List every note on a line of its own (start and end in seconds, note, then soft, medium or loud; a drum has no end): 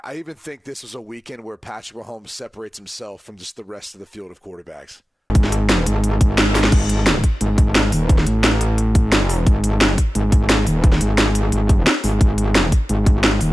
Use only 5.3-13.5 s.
5.35 5.85 G#1 loud
5.35 kick loud
5.35 closed hi-hat medium
5.44 snare soft
5.52 closed hi-hat loud
5.69 snare loud
5.69 closed hi-hat medium
5.86 6.19 G#1 loud
5.86 closed hi-hat loud
6.04 closed hi-hat medium
6.21 6.71 G#1 loud
6.21 kick loud
6.21 closed hi-hat loud
6.38 snare loud
6.38 closed hi-hat medium
6.55 snare medium
6.55 open hi-hat medium
6.64 snare medium
6.72 7.22 G#1 loud
6.72 kick loud
6.72 closed hi-hat medium
6.72 crash loud
6.89 closed hi-hat loud
7.06 snare loud
7.06 closed hi-hat medium
7.24 kick medium
7.24 closed hi-hat loud
7.41 7.91 G#1 loud
7.41 closed hi-hat medium
7.58 kick loud
7.58 closed hi-hat loud
7.75 snare loud
7.75 closed hi-hat medium
7.92 8.25 D#1 loud
7.92 open hi-hat medium
8.09 kick loud
8.09 closed hi-hat medium
8.18 snare soft
8.27 9.45 A1 loud
8.27 closed hi-hat loud
8.44 snare loud
8.44 closed hi-hat medium
8.61 closed hi-hat loud
8.78 closed hi-hat medium
8.95 kick loud
8.95 closed hi-hat loud
9.12 snare loud
9.12 closed hi-hat medium
9.29 open hi-hat medium
9.47 9.97 G#1 loud
9.47 kick loud
9.47 closed hi-hat medium
9.64 closed hi-hat loud
9.81 snare loud
9.81 closed hi-hat medium
9.98 kick medium
9.98 closed hi-hat loud
10.15 10.65 G#1 loud
10.15 closed hi-hat medium
10.32 kick loud
10.32 closed hi-hat loud
10.49 snare loud
10.49 closed hi-hat medium
10.67 10.99 D#1 loud
10.67 open hi-hat medium
10.84 kick loud
10.84 closed hi-hat medium
10.92 snare soft
11.01 11.51 G#1 loud
11.01 closed hi-hat medium
11.18 snare loud
11.18 closed hi-hat medium
11.35 closed hi-hat loud
11.52 11.85 G#1 loud
11.52 closed hi-hat medium
11.69 kick loud
11.69 closed hi-hat medium
11.87 snare loud
11.87 closed hi-hat medium
12.04 12.19 G#1 loud
12.04 open hi-hat medium
12.21 12.71 G#1 loud
12.21 kick loud
12.21 closed hi-hat medium
12.38 closed hi-hat medium
12.55 snare loud
12.55 closed hi-hat medium
12.72 kick medium
12.72 closed hi-hat medium
12.89 13.39 G#1 loud
12.89 closed hi-hat medium
13.06 kick loud
13.06 closed hi-hat medium
13.24 snare loud
13.24 closed hi-hat medium
13.41 13.53 D#1 loud
13.41 open hi-hat medium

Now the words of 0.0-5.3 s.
I even think this was a weekend where Patrick Mahomes separates himself from just the rest of the field of quarterbacks.